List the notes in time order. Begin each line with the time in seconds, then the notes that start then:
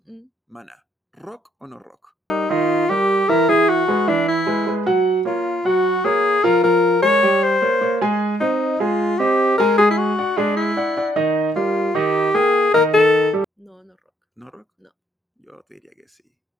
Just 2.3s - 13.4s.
Already playing: G3 D#4 G4 A#4
2.50 D#3 D#4 F4 D#5
2.89 G3 G4 A#4
3.29 E3 E4 A#4 E5
3.49 E3 E4 G#4 E5
3.69 F#4
3.88 G#3 G#4 B4
4.08 E3 D4 E4 E5
4.28 E4
4.47 G#3 G#4 B4
4.66 G#3 G#4 B4
4.86 F#3 F#4 F#5
5.25 A#3 F4 A#4 C#5
5.65 F#3 F#4 F#5
6.04 A#3 G#4 A#4 C#5
6.43 F3 F4 A#4 F5
6.63 F3 F4 A#4 F5
7.02 G#3 G#4 A#4 C#5
7.22 G3 G4 G5
7.42 C5
7.62 A#3 A#4 C#5
7.81 A#3 A#4 C#5
8.01 G#3 G#4 G#5
8.40 C4 D#4 C5 D#5
8.80 G#3 F4 G#4 G#5
9.18 C4 G4 C5 D#5
9.58 G#3 G#4 A#4 G#5
9.78 G#3 G#4 G#5
9.91 E4
9.97 F#4
10.18 D4 D5 F#5
10.37 G#3 D4 G#4 G#5
10.56 E4
10.77 D4 D5 F#5
10.97 D4 D5 F#5
11.16 D#3 D#4 D#5
11.56 G3 F4 G4 A#4
11.95 D#3 D#4 G4 D#5
12.34 A#3 G#4 A#4 G5
12.74 D#3 D#4 A#4 D#5
12.93 D#3 D#4 A4 D#5
13.33 G3 G4 A4